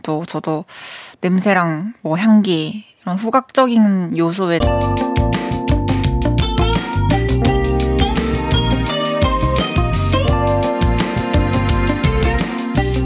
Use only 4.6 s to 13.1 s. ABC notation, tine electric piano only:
X:1
M:4/4
L:1/8
Q:"Swing 16ths" 1/4=85
K:Gm
V:1 name="Tine electric piano"
[B,CFa]8 | [B,CEG]8 | [B,CFa]8 |]